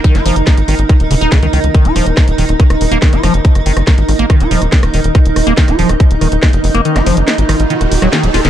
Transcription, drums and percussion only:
0.04 kick loud
0.04 closed hi-hat medium
0.15 snare soft
0.15 closed hi-hat medium
0.26 open hi-hat loud
0.36 closed hi-hat medium
0.47 kick loud
0.47 snare loud
0.47 closed hi-hat medium
0.57 closed hi-hat medium
0.68 open hi-hat loud
0.79 closed hi-hat medium
0.89 kick loud
0.89 closed hi-hat medium
1.00 closed hi-hat medium
1.11 open hi-hat loud
1.21 closed hi-hat medium
1.32 kick loud
1.32 snare loud
1.32 closed hi-hat medium
1.43 closed hi-hat medium
1.53 open hi-hat medium
1.64 closed hi-hat medium
1.74 kick loud
1.74 closed hi-hat medium
1.85 closed hi-hat medium
1.96 cross-stick soft
1.96 open hi-hat loud
2.06 closed hi-hat medium
2.17 kick loud
2.17 cross-stick medium
2.17 snare loud
2.17 closed hi-hat medium
2.28 closed hi-hat medium
2.38 open hi-hat medium
2.49 cross-stick soft
2.49 closed hi-hat medium
2.60 kick loud
2.60 closed hi-hat medium
2.70 cross-stick medium
2.70 closed hi-hat medium
2.81 open hi-hat loud
2.92 closed hi-hat medium
3.02 kick loud
3.02 cross-stick soft
3.02 snare loud
3.02 closed hi-hat medium
3.13 closed hi-hat medium
3.23 cross-stick medium
3.23 open hi-hat medium
3.34 closed hi-hat medium
3.45 kick loud
3.45 closed hi-hat medium
3.55 cross-stick soft
3.55 closed hi-hat medium
3.66 open hi-hat loud
3.77 cross-stick medium
3.77 closed hi-hat medium
3.87 kick loud
3.87 snare loud
3.87 closed hi-hat medium
3.98 closed hi-hat medium
4.09 cross-stick soft
4.09 open hi-hat medium
4.19 closed hi-hat medium
4.30 kick loud
4.30 cross-stick medium
4.30 closed hi-hat medium
4.40 closed hi-hat medium
4.51 open hi-hat loud
4.62 cross-stick soft
4.62 closed hi-hat medium
4.72 kick loud
4.72 snare loud
4.72 closed hi-hat medium
4.83 cross-stick medium
4.83 closed hi-hat medium
4.94 open hi-hat medium
5.04 closed hi-hat medium
5.15 kick loud
5.15 cross-stick soft
5.15 closed hi-hat medium
5.26 closed hi-hat medium
5.36 cross-stick medium
5.36 open hi-hat loud
5.47 closed hi-hat medium
5.57 kick loud
5.57 snare loud
5.57 closed hi-hat medium
5.68 cross-stick soft
5.68 closed hi-hat medium
5.79 open hi-hat medium
5.89 cross-stick medium
5.89 closed hi-hat medium
6.00 kick loud
6.00 closed hi-hat medium
6.11 closed hi-hat medium
6.21 cross-stick soft
6.21 open hi-hat loud
6.32 closed hi-hat medium
6.43 kick loud
6.43 cross-stick medium
6.43 snare loud
6.43 closed hi-hat medium
6.53 closed hi-hat medium
6.64 open hi-hat medium
6.75 cross-stick soft
6.75 closed hi-hat medium
6.85 closed hi-hat medium
6.96 cross-stick medium
6.96 snare soft
6.96 closed hi-hat medium
7.06 open hi-hat loud
7.17 closed hi-hat medium
7.28 cross-stick soft
7.28 snare loud
7.28 closed hi-hat medium
7.38 closed hi-hat medium
7.49 cross-stick medium
7.49 open hi-hat medium
7.60 closed hi-hat medium
7.70 closed hi-hat medium
7.81 cross-stick soft
7.81 closed hi-hat medium
7.92 open hi-hat loud
8.02 cross-stick medium
8.02 closed hi-hat medium
8.13 snare loud
8.13 closed hi-hat medium
8.23 closed hi-hat medium
8.34 snare medium
8.34 open hi-hat medium
8.45 snare medium
8.45 closed hi-hat medium

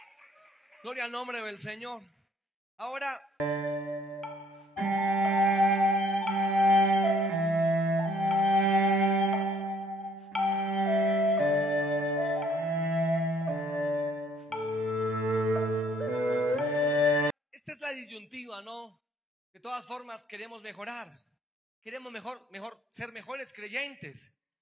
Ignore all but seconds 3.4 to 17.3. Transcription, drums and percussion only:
4.23 high woodblock soft
5.25 high woodblock soft
5.25 low woodblock soft
6.27 high woodblock medium
8.31 high woodblock soft
9.33 high woodblock soft
9.33 low woodblock soft
10.35 high woodblock medium
11.37 low woodblock soft
12.42 high woodblock soft
13.47 low woodblock soft
14.52 high woodblock medium
15.56 low woodblock soft
16.58 high woodblock soft

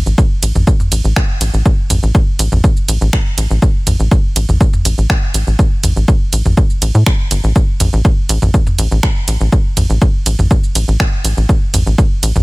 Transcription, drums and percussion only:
0.06 shaker soft
0.18 kick loud
0.18 shaker soft
0.43 closed hi-hat loud
0.43 ride medium
0.43 shaker medium
0.55 mid tom medium
0.55 shaker soft
0.67 kick loud
0.67 shaker soft
0.80 mid tom medium
0.80 shaker soft
0.92 closed hi-hat loud
0.92 ride medium
0.92 shaker medium
1.05 shaker soft
1.16 finger snap loud
1.16 kick loud
1.16 shaker soft
1.41 closed hi-hat loud
1.41 ride medium
1.41 shaker medium
1.54 shaker soft
1.66 kick loud
1.66 shaker soft
1.90 closed hi-hat loud
1.90 mid tom medium
1.90 ride medium
1.90 shaker medium
2.03 shaker soft
2.15 kick loud
2.15 shaker soft
2.39 closed hi-hat loud
2.39 ride medium
2.39 shaker medium
2.52 mid tom medium
2.52 shaker soft
2.64 kick loud
2.64 shaker soft
2.77 shaker soft
2.88 closed hi-hat loud
2.88 ride medium
2.88 shaker medium
3.01 shaker soft
3.13 finger snap loud
3.13 kick loud
3.13 shaker soft
3.38 closed hi-hat loud
3.38 ride medium
3.38 shaker medium
3.50 shaker soft
3.62 kick loud
3.62 shaker soft
3.87 closed hi-hat loud
3.87 mid tom medium
3.87 ride medium
3.87 shaker medium
4.00 shaker soft
4.11 kick loud
4.11 shaker soft
4.36 closed hi-hat loud
4.36 ride medium
4.36 shaker medium
4.49 mid tom medium
4.49 shaker soft
4.61 kick loud
4.61 shaker soft
4.73 mid tom medium
4.73 shaker soft
4.85 closed hi-hat loud
4.85 ride medium
4.85 shaker medium
4.98 shaker soft
5.10 finger snap loud
5.10 kick loud
5.10 shaker soft
5.34 closed hi-hat loud
5.34 ride medium
5.34 shaker medium
5.47 shaker soft
5.59 kick loud
5.59 shaker soft
5.84 closed hi-hat loud
5.84 mid tom medium
5.84 ride medium
5.84 shaker medium
5.96 shaker soft
6.08 kick loud
6.08 shaker soft
6.33 closed hi-hat loud
6.33 ride medium
6.33 shaker medium
6.45 mid tom medium
6.45 shaker soft
6.57 kick loud
6.57 shaker soft
6.70 shaker soft
6.82 closed hi-hat loud
6.82 ride medium
6.82 shaker medium
6.95 shaker soft
7.06 finger snap loud
7.06 kick loud
7.06 shaker soft
7.31 closed hi-hat loud
7.31 ride medium
7.31 shaker medium
7.44 shaker soft
7.56 kick loud
7.56 shaker soft
7.80 closed hi-hat loud
7.80 mid tom medium
7.80 ride medium
7.80 shaker medium
7.93 shaker soft
8.05 kick loud
8.05 shaker soft
8.29 closed hi-hat loud
8.29 ride medium
8.29 shaker medium
8.42 mid tom medium
8.42 shaker soft
8.54 kick loud
8.54 shaker soft
8.67 mid tom medium
8.67 shaker soft
8.79 closed hi-hat loud
8.79 ride medium
8.79 shaker medium
8.91 shaker soft
9.03 finger snap loud
9.03 kick loud
9.03 shaker soft
9.28 closed hi-hat loud
9.28 ride medium
9.28 shaker medium
9.40 shaker soft
9.52 kick loud
9.52 shaker soft
9.77 closed hi-hat loud
9.77 mid tom medium
9.77 ride medium
9.77 shaker medium
9.90 shaker soft
10.02 kick loud
10.02 shaker soft
10.26 closed hi-hat loud
10.26 ride medium
10.26 shaker medium
10.39 mid tom medium
10.39 shaker soft
10.51 kick loud
10.51 shaker soft
10.64 shaker soft
10.75 closed hi-hat loud
10.75 ride medium
10.75 shaker medium
10.88 shaker soft
11.00 finger snap loud
11.00 kick loud
11.00 shaker soft
11.25 closed hi-hat loud
11.25 ride medium
11.25 shaker medium
11.37 shaker soft
11.49 kick loud
11.49 shaker soft
11.74 closed hi-hat loud
11.74 mid tom medium
11.74 ride medium
11.74 shaker medium
11.87 shaker soft
11.98 kick loud
11.98 shaker soft
12.23 closed hi-hat loud
12.23 ride medium
12.23 shaker medium
12.36 mid tom medium
12.36 shaker soft

